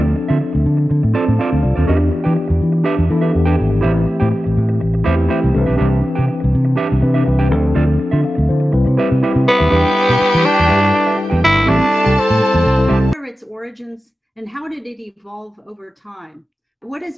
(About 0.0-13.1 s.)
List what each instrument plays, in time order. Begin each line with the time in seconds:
Already playing: fingered electric bass D2, tine electric piano F3 C4 D4 A4
0.03 muted clean electric guitar stroke
0.15 muted clean electric guitar stroke
0.28 fingered electric bass D3, clean electric guitar C4 F4 A4 E5
0.40 muted clean electric guitar stroke
0.53 fingered electric bass D2, muted clean electric guitar stroke
0.66 fingered electric bass D3
0.77 muted clean electric guitar stroke
0.90 fingered electric bass D3, muted clean electric guitar stroke
1.03 fingered electric bass A2, muted clean electric guitar stroke
1.14 clean electric guitar C4 F4 A4 D5, tine electric piano C5 A5
1.27 fingered electric bass A2, muted clean electric guitar stroke
1.39 clean electric guitar C4 F4 A4 D5, tine electric piano A4 F5
1.52 fingered electric bass D2, muted clean electric guitar stroke
1.63 fingered electric bass C2, tine electric piano F4 D5, muted clean electric guitar stroke
1.76 fingered electric bass D#2, clean electric guitar C4 F4 A4 D5
1.87 fingered electric bass E2, tine electric piano E3 B3 D4 G4, clean electric guitar D4 G4 B4 E5
2.00 muted clean electric guitar stroke
2.11 muted clean electric guitar stroke
2.24 fingered electric bass E3, clean electric guitar D4 G4 B4 G5
2.35 muted clean electric guitar stroke
2.48 fingered electric bass E2, muted clean electric guitar stroke
2.62 fingered electric bass E3
2.72 muted clean electric guitar stroke
2.84 clean electric guitar D4 G4 B4 E5
2.97 fingered electric bass E2, muted clean electric guitar stroke
3.09 tine electric piano E3 B3 D4 A4, fingered electric bass E3, muted clean electric guitar stroke
3.21 clean electric guitar D4 G4 B4 E5
3.33 fingered electric bass E2, tine electric piano E3 B3 D4 G4, muted clean electric guitar stroke
3.46 clean electric guitar D4 G4 B4 G5
3.58 fingered electric bass G#1, muted clean electric guitar stroke
3.70 muted clean electric guitar stroke
3.81 fingered electric bass A1, tine electric piano E3 A3, clean electric guitar E4 G4 C5 E5
3.85 tine electric piano B3 G4
3.91 tine electric piano C4, muted clean electric guitar stroke
4.06 muted clean electric guitar stroke
4.20 fingered electric bass A2, clean electric guitar E4 G4 C5 G5
4.31 muted clean electric guitar stroke
4.44 fingered electric bass A1, muted clean electric guitar stroke
4.57 fingered electric bass A2
4.69 muted clean electric guitar stroke
4.80 fingered electric bass A1, muted clean electric guitar stroke
4.94 muted clean electric guitar stroke
5.04 fingered electric bass E2, tine electric piano E3 A3 C4 G4, clean electric guitar E4 G4 C5 E5
5.17 muted clean electric guitar stroke
5.29 tine electric piano E3 A3 C4 G4 G5, clean electric guitar E4 G4 C5 E5
5.42 fingered electric bass C2, muted clean electric guitar stroke
5.53 fingered electric bass C2, tine electric piano E3 C4 D4 A4, muted clean electric guitar stroke
5.61 tine electric piano B4
5.66 fingered electric bass B1, clean electric guitar D4 G4 B4 E5
5.77 clean electric guitar D4 G4 B4 E5
5.81 fingered electric bass C2
5.90 muted clean electric guitar stroke
6.01 muted clean electric guitar stroke
6.15 fingered electric bass C3, clean electric guitar D4 G4 B4 G5
6.27 muted clean electric guitar stroke
6.40 fingered electric bass C2, muted clean electric guitar stroke
6.55 fingered electric bass C3
6.65 muted clean electric guitar stroke
6.76 clean electric guitar D4 G4 B4 E5
6.90 fingered electric bass C2, muted clean electric guitar stroke
7.01 fingered electric bass C3, tine electric piano E3 C4 D4 B4, muted clean electric guitar stroke
7.14 clean electric guitar D4 G4 B4 E5
7.25 fingered electric bass C2, tine electric piano E3 C4 D4 B4, muted clean electric guitar stroke
7.39 clean electric guitar D4 G4 B4 G5
7.50 fingered electric bass D2, tine electric piano F3 C4 D4 A4, muted clean electric guitar stroke
7.63 muted clean electric guitar stroke
7.74 fingered electric bass D2, clean electric guitar C4 F4 A4 D5
7.87 muted clean electric guitar stroke
7.99 muted clean electric guitar stroke
8.11 fingered electric bass D3, clean electric guitar C4 F4 A4 E5
8.23 tine electric piano A4 F5, muted clean electric guitar stroke
8.35 fingered electric bass D2, muted clean electric guitar stroke
8.49 fingered electric bass D3, tine electric piano E4 C5
8.60 muted clean electric guitar stroke
8.72 fingered electric bass C2, tine electric piano G3 C4 E4 B4, muted clean electric guitar stroke
8.85 fingered electric bass C3, muted clean electric guitar stroke
8.97 tine electric piano G3 C4 E4 B4, clean electric guitar E4 G4 B4 E5
9.11 fingered electric bass C3, muted clean electric guitar stroke
9.23 clean electric guitar E4 G4 B4 E5, tine electric piano B4 G5
9.34 fingered electric bass C3, muted clean electric guitar stroke
9.46 tenor saxophone B3, tine electric piano G4 E5, muted clean electric guitar stroke
9.58 fingered electric bass D#2, clean electric guitar E4 G4 B4 E5
9.70 fingered electric bass E2, tine electric piano G3 D4 E4 B4, clean electric guitar D4 G4 B4 E5, violin section G4 G5
9.84 muted clean electric guitar stroke
9.94 muted clean electric guitar stroke
10.08 fingered electric bass B2, clean electric guitar D4 G4 B4 G5
10.20 muted clean electric guitar stroke, muted fingered electric bass stroke
10.33 fingered electric bass E3, muted clean electric guitar stroke
10.44 tine electric piano G3 D4 E4 B4, tenor saxophone D4
10.58 fingered electric bass E2, muted clean electric guitar stroke
10.68 fingered electric bass G2, clean electric guitar D4 G4 B4 E5
10.81 tine electric piano G3 D4 E4 A4, muted clean electric guitar stroke
10.89 tine electric piano B4
10.94 muted clean electric guitar stroke
11.07 clean electric guitar D4 G4 B4 E5
11.18 muted clean electric guitar stroke
11.30 fingered electric bass E2, clean electric guitar D4 G4 B4 G5
11.43 fingered electric bass G1, tenor saxophone E4, muted clean electric guitar stroke
11.55 fingered electric bass G#1, muted clean electric guitar stroke
11.66 fingered electric bass A1, tine electric piano G3 C4 E4 G4, clean electric guitar C4 G4 A4 E5, tenor saxophone D4, violin section A4 A5
11.75 tine electric piano A4
11.80 muted clean electric guitar stroke
11.91 muted clean electric guitar stroke
12.04 fingered electric bass C2, clean electric guitar C4 G4 A4 G5
12.15 tenor saxophone C4, muted clean electric guitar stroke
12.28 fingered electric bass A2, muted clean electric guitar stroke
12.41 tine electric piano G3 C4 E4 A4
12.52 fingered electric bass E2, muted clean electric guitar stroke
12.64 fingered electric bass C2, muted clean electric guitar stroke
12.77 tine electric piano G3 C4 E4 A4, muted clean electric guitar stroke
12.88 fingered electric bass C2, clean electric guitar C4 G4 A4 E5
13.00 muted clean electric guitar stroke